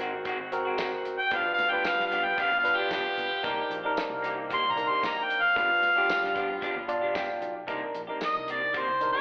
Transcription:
Already playing: G#1 D#3 G#3 C4 F#4 A#4
0.00 G#3 C4 F#4
0.13 muted clean electric guitar stroke
0.25 D#3 G#3 C4 F#4, kick, closed hi-hat
0.39 G#1, muted clean electric guitar stroke
0.52 C4 F#4 A#4, muted clean electric guitar stroke, closed hi-hat
0.65 G#3 C4 F#4
0.77 D#3 G#3 C4 F#4, kick, snare, closed hi-hat, tambourine
0.92 muted clean electric guitar stroke
1.04 muted clean electric guitar stroke, closed hi-hat
1.19 G5
1.31 G1 F3 G3 B3 D4 F4 G4 B4, kick, closed hi-hat
1.36 F5
1.45 muted clean electric guitar stroke
1.54 F5, muted clean electric guitar stroke
1.58 D2, closed hi-hat
1.71 B3 D4 F4 G4 B4 G5
1.84 muted clean electric guitar stroke, snare, closed hi-hat, tambourine
1.89 F5
1.98 G2, snare
2.07 F3 B3 F5
2.12 D4 G4, closed hi-hat
2.24 G5, muted clean electric guitar stroke
2.37 F3 B3 D4 G4, kick, closed hi-hat
2.42 F5
2.51 G1, muted clean electric guitar stroke
2.59 F5
2.63 D4 F4 B4, muted clean electric guitar stroke, closed hi-hat
2.76 D4 G4
2.81 B3
2.90 F1 F3 B3 D4 G4, kick, snare, closed hi-hat, tambourine
3.05 muted clean electric guitar stroke, muted fingered electric bass stroke
3.17 G1, muted clean electric guitar stroke, closed hi-hat
3.32 muted fingered electric bass stroke
3.43 C2 A#3 C4 D4 D#4 G4 A#4, kick, closed hi-hat
3.58 muted clean electric guitar stroke
3.70 A#1, muted clean electric guitar stroke, closed hi-hat
3.84 D4 D#4 G4 A#4
3.96 muted clean electric guitar stroke, muted fingered electric bass stroke, snare, closed hi-hat, tambourine
4.10 C2
4.22 A#3 D#4 G4, closed hi-hat
4.37 muted clean electric guitar stroke
4.50 A#3 D#4 G4, kick, closed hi-hat
4.54 C6
4.63 C2, muted clean electric guitar stroke
4.72 A#5
4.76 D4 D#4 A#4, muted clean electric guitar stroke, closed hi-hat
4.89 D#4 G4 C6
5.01 A#3 D#4 G4, kick, snare, closed hi-hat, tambourine
5.07 A#5
5.16 muted clean electric guitar stroke
5.23 G5
5.29 muted clean electric guitar stroke, closed hi-hat
5.42 F5
5.55 G1 F3 G3 B3 D4 F4 G4 B4, kick, closed hi-hat
5.69 muted clean electric guitar stroke
5.82 D2, muted clean electric guitar stroke, closed hi-hat
5.95 B3 D4 F4 G4
6.09 muted clean electric guitar stroke, snare, closed hi-hat, tambourine
6.23 G2, snare
6.35 F3 B3 D4 G4, kick, closed hi-hat
6.49 muted clean electric guitar stroke
6.61 F3 B3 D4 G4, kick, closed hi-hat
6.76 G1, muted clean electric guitar stroke
6.88 D4 F4 D5, muted clean electric guitar stroke, closed hi-hat
7.01 B3 D4 G4
7.14 G1 F3 B3 D4 G4 G5, kick, snare, closed hi-hat, tambourine
7.28 muted clean electric guitar stroke
7.41 B1, muted clean electric guitar stroke, closed hi-hat
7.67 C2 D#3 A#3 C4 D4 D#4 G4 A#4, kick, closed hi-hat
7.82 muted clean electric guitar stroke
7.94 A#1, muted clean electric guitar stroke, closed hi-hat
8.07 A#3 C4 D4 D#4 G4 A#4
8.21 muted clean electric guitar stroke, muted fingered electric bass stroke, snare, closed hi-hat, tambourine
8.26 D#5
8.35 C2
8.47 D#3 A#3 C4 G4, closed hi-hat
8.52 D5
8.61 muted clean electric guitar stroke
8.73 D#3 A#3 C4 G4, kick, closed hi-hat
8.79 C5
8.88 C2, muted clean electric guitar stroke
9.00 D4 D#4 A#4, muted clean electric guitar stroke, closed hi-hat
9.12 C4 G4 D5

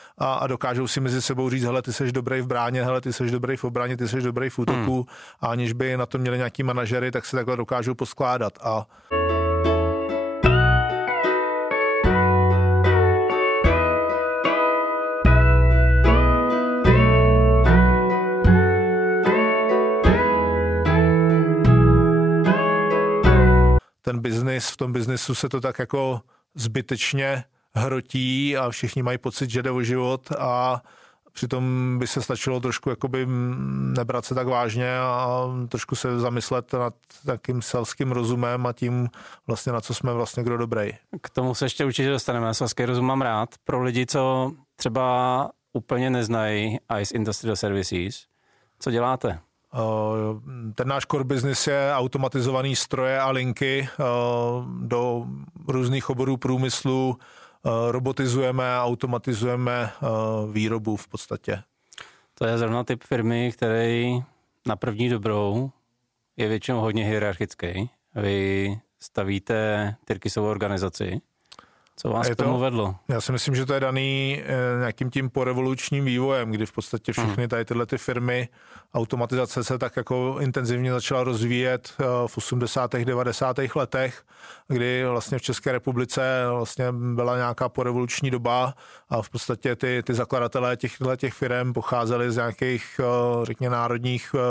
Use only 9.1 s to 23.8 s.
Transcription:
Already playing: E2 C#4 E4 A4 C#5
9.29 C#4 E4 A4
9.64 C#4 E4 A4
10.09 C#4 E4 A4
10.43 B1 D#4 F#4 A4 B4 F#5
10.47 D#5
10.89 D#4 F#4 A4
11.08 B4 D#5
11.23 D#4 F#4 A4 B4
11.71 A4 C#5
12.04 F#2 D#4 F#4 A4 B4
12.50 D#4 F#4 A4
12.84 D#4 F#4 A4 A#4 B4
13.02 A4
13.30 D#4 F#4 A4 C#5
13.64 E2 D#4 E4 G#4 B4 D#5
14.09 D#4 E4 B4
14.44 D#4 E4 G#4 B4 D#5
15.25 B1 E4 G#4 B4 D#5
15.37 E5
15.71 E4 B4
16.04 B3 E4 G#4 B4
16.08 D#5
16.50 D#4 E4 B4
16.84 B1 A3 D#4 F#4 A4 B4 C#5
17.64 F#3 D#4 F#4 A4 B4
18.10 D#4 F#4 B4
18.44 F#2 F#3 F#4 A4
19.23 A3 D#4 F#4 A4 B4 C#5
19.69 D#4 F#4 B4
20.04 E2 G#3 D#4 E4 G#4 B4
20.08 B4
20.85 E3 E4 A4 B4
21.30 E4 B4
21.38 D#3
21.43 G#4
21.64 B1 E3 E4 G#4
22.44 G#3 D#4 E4 G#4 B4 C#5
22.90 D#4 E4 B4
23.23 B1 F#3 D#4 F#4 A4 B4
23.28 B4

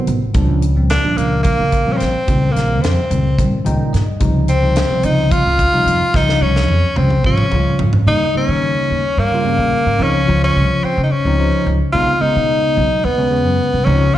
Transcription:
Already playing: C3 D#3 F#3 B3
0.07 A1, closed hi-hat
0.34 C#2 A#2 F3 G3 D4, kick, closed hi-hat
0.62 closed hi-hat
0.76 A#2 F3 G3 C4
0.90 D4, snare, closed hi-hat
1.04 A#2 F3 G3 D4, muted upright bass stroke
1.17 C#2 A#3, closed hi-hat
1.43 A#3, kick, closed hi-hat
1.60 C#2
1.72 kick, closed hi-hat
1.86 A#2 F3 G3 C4, muted upright bass stroke
1.93 C#4
1.97 C4, closed hi-hat
2.01 A#1, snare
2.27 C#2 A#2 D#3 G3 C4, kick, closed hi-hat
2.52 A#1 A#3
2.56 snare, closed hi-hat
2.81 F2 C4, snare, closed hi-hat
3.10 C#2 A#2 D#3 G3 C4, closed hi-hat
3.38 G2 A#2 D#3 G3 C4, kick, closed hi-hat
3.64 C#2 A#2 D#3 G3 D#4 G5, closed hi-hat
3.93 G2 D#5, snare, closed hi-hat
4.20 C#2 C3 F3 G3 D#4, kick, closed hi-hat
4.48 C4, closed hi-hat
4.61 C3 F3 G3 D#4
4.76 snare, closed hi-hat
4.90 C3 F3 G3 C4, muted upright bass stroke
5.03 C#2 D#4, closed hi-hat
5.31 F4, kick, closed hi-hat
5.46 C#2
5.59 kick, closed hi-hat
5.72 C3 F3 G3 D#4, muted upright bass stroke
5.86 F2, closed hi-hat
6.14 C#2 C#3 F3 G3 D#4, kick, snare
6.29 snare
6.41 C2 C#4
6.56 snare
6.68 F2, high tom
6.96 C#2 C3 F3 G3 C4 C#4, mid tom
7.10 mid tom
7.24 G#1 C3 F3 G3 C#4 F4, kick
7.38 mid tom
7.52 C#2 C#3 F3 G3 F4, mid tom
7.79 G#1, floor tom
7.93 floor tom
8.07 D#2 C#3 G3 A#3 D#4
8.34 C#3 G3 A#3 C#4 D#4, muted upright bass stroke
8.48 D#3
8.90 D#2
9.17 G2 A#3
9.32 C#3 G3 A#3 F4
9.44 C#3 G3 A#3 C#4
9.58 A#1
9.86 G#2
9.99 C#2 C#3 F3 C4 C#4 D#4
10.25 C#2 C#3 F3 F4 C5
10.44 C#4
10.56 C2
10.83 C4, muted upright bass stroke
10.97 C#3
11.03 D#4
11.11 C#4, muted upright bass stroke
11.25 C#2 C#3 F3 C4 D#4
11.38 C#3 F3 D#4 C5
11.66 C#2
11.93 B1 C#3 G#3 B3 D#4 F4
12.20 C#3 G#3 B3 D#4, muted upright bass stroke
12.36 B2
12.77 B1
13.04 D#2 B3
13.18 C#3 G#3 B3 C#4
13.31 C#3 G#3 B3 C#4
13.45 F#2
13.74 C2
13.85 C#2 C#3 F3 C4 C#4 D#4
14.13 C#2 C#3 F3 C4 F4

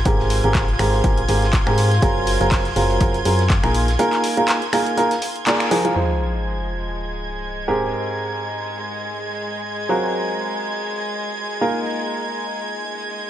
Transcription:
Already playing: F4 G#6
0.05 G#1 G#2 C4 G4 G#4 A#4, kick, closed hi-hat
0.19 snare
0.30 snare, closed hi-hat, open hi-hat
0.44 G#1 G#2 C4 G4 G#4 A#4, closed hi-hat
0.55 kick, snare, clap, closed hi-hat
0.68 closed hi-hat
0.79 G#1 G#2 C4 G4 G#4 A#4, finger snap, closed hi-hat, open hi-hat
1.04 G#1 G#2 C4 G4 G#4 A#4, kick, closed hi-hat
1.18 closed hi-hat
1.28 G#1 G#2 C4 G4 G#4 A#4, closed hi-hat, open hi-hat
1.42 snare, closed hi-hat
1.53 kick, snare, clap, closed hi-hat
1.67 G#2 C4 G4 G#4 A#4, finger snap
1.78 closed hi-hat, open hi-hat
1.91 snare, closed hi-hat
2.02 F#1 F#3 C4 F4 G#4 A#4, kick, closed hi-hat
2.27 snare, closed hi-hat, open hi-hat
2.41 F#1 F#3 C4 F4 G#4 A#4, closed hi-hat
2.52 kick, snare, clap, closed hi-hat, open hi-hat
2.65 closed hi-hat
2.76 F#1 F#3 C4 F4 G#4 A#4, closed hi-hat, open hi-hat
2.90 closed hi-hat
3.00 F#1 F#3 C4 F4 G#4 A#4, kick, closed hi-hat
3.14 closed hi-hat
3.25 F#2 F#3 C4 F4 G#4 A#4, closed hi-hat, open hi-hat
3.39 snare, closed hi-hat
3.50 kick, snare, clap, closed hi-hat
3.63 A#1 A#3 D#4 F4 G#4 A#4, finger snap, closed hi-hat
3.74 closed hi-hat, open hi-hat
3.88 snare, closed hi-hat
3.99 A#3 D#4 F4 G#4 A#4, closed hi-hat
4.12 snare, clap, closed hi-hat
4.24 snare, closed hi-hat, open hi-hat
4.37 A#3 D#4 F4 G#4 A#4, closed hi-hat
4.48 snare, clap, closed hi-hat
4.62 closed hi-hat
4.73 A#3 D#4 F4 G#4 A#4, finger snap, closed hi-hat, open hi-hat
4.86 closed hi-hat
4.97 A#3 D#4 F4 G#4 A#4, closed hi-hat
5.11 snare, closed hi-hat
5.22 closed hi-hat, open hi-hat
5.36 closed hi-hat
5.46 A#3 D#4 F4 G#4 D5, snare, clap, closed hi-hat
5.60 finger snap, closed hi-hat
5.71 F3 D#4 F4 G#4 A#4, open hi-hat
5.85 F3 D#4 F4 G#4 A#4, closed hi-hat
5.96 F3 G#3 D#4 F4 G#4 C5 G#6, sub drop
7.68 G#2 C4 G4 G#4 A#4
9.89 F#3 C4 F4 F#4 G#4 A#4
11.61 A#3 D#4 F4 G#4 A#4

